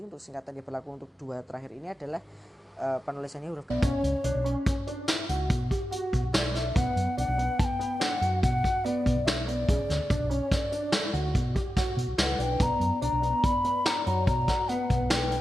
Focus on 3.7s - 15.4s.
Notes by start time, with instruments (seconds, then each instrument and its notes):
Already playing: ocarina D5
3.82 fingered electric bass B1, grand piano C#4, ocarina C#5, kick, closed hi-hat
4.03 fingered electric bass C#2, closed hi-hat
4.24 fingered electric bass B1, grand piano D4, closed hi-hat
4.35 fingered electric bass B1
4.44 grand piano C#4, closed hi-hat
4.66 kick, closed hi-hat
4.87 grand piano D4, closed hi-hat
5.08 grand piano E4, snare, closed hi-hat
5.29 fingered electric bass C#2, grand piano F#4, closed hi-hat
5.50 fingered electric bass B2, kick, closed hi-hat
5.70 grand piano G4, kick, closed hi-hat
5.91 grand piano F#4, closed hi-hat
6.13 fingered electric bass B2, kick, closed hi-hat
6.23 fingered electric bass B1
6.33 grand piano E4, ocarina D5, snare, closed hi-hat
6.54 grand piano D4, ocarina E5, snare, closed hi-hat
6.75 fingered electric bass B1, grand piano B3, ocarina F#5, kick, closed hi-hat
6.96 fingered electric bass F#2, closed hi-hat
7.17 fingered electric bass B1, grand piano D4, ocarina F#5, closed hi-hat
7.28 fingered electric bass B1
7.38 grand piano B3, closed hi-hat
7.59 ocarina A5, kick, closed hi-hat
7.64 ocarina G5
7.79 grand piano B3, closed hi-hat
8.00 grand piano D4, ocarina F#5, snare, closed hi-hat
8.21 fingered electric bass F#2, grand piano F#4, closed hi-hat
8.42 fingered electric bass B2, ocarina F#5, kick, closed hi-hat
8.63 grand piano F#4, kick, closed hi-hat
8.85 grand piano B3, ocarina D5, closed hi-hat
9.06 fingered electric bass B2, kick, closed hi-hat
9.16 fingered electric bass B1
9.25 grand piano D4, ocarina E5, snare, closed hi-hat
9.46 grand piano B3, ocarina D5, closed hi-hat
9.68 fingered electric bass B1, grand piano C#3, kick, closed hi-hat
9.90 fingered electric bass D2, snare, closed hi-hat
10.10 fingered electric bass B1, grand piano D4, kick, closed hi-hat
10.20 fingered electric bass B1
10.29 grand piano C#4, ocarina C#5, closed hi-hat
10.51 ocarina D5, kick, snare, closed hi-hat
10.72 grand piano D4, closed hi-hat
10.92 grand piano E4, snare, closed hi-hat
11.13 fingered electric bass D2, grand piano F#4, closed hi-hat
11.35 fingered electric bass B2, kick, closed hi-hat
11.55 grand piano G4, kick, closed hi-hat
11.76 grand piano F#4, kick, snare, closed hi-hat
11.97 fingered electric bass B2, closed hi-hat
12.07 fingered electric bass B1
12.18 fingered electric bass C#2, grand piano E4, vibraphone B4, ocarina F#5, snare, closed hi-hat
12.39 fingered electric bass B1, grand piano D4, vibraphone B4, ocarina G5, closed hi-hat
12.60 fingered electric bass B1, grand piano B3, vibraphone D5, ocarina A#5, kick, closed hi-hat
12.80 fingered electric bass F#2, closed hi-hat
13.01 fingered electric bass B1, grand piano D4, vibraphone D5, ocarina A#5, closed hi-hat
13.13 fingered electric bass B1
13.22 grand piano B3, closed hi-hat
13.44 vibraphone D5, ocarina B5, kick, closed hi-hat
13.64 grand piano B3, closed hi-hat
13.85 grand piano D4, vibraphone D5, ocarina A#5, snare, closed hi-hat
14.05 fingered electric bass F#2, grand piano F#4, vibraphone C#5, ocarina A#5, closed hi-hat
14.27 fingered electric bass B2, vibraphone D5, ocarina A#5, kick, closed hi-hat
14.48 grand piano F#4, kick, snare, closed hi-hat
14.68 grand piano B3, vibraphone B4, ocarina F#5, closed hi-hat
14.90 fingered electric bass B2, kick, closed hi-hat
15.01 fingered electric bass B1
15.10 grand piano D4, vibraphone B4, ocarina G5, snare, closed hi-hat
15.31 grand piano B3, closed hi-hat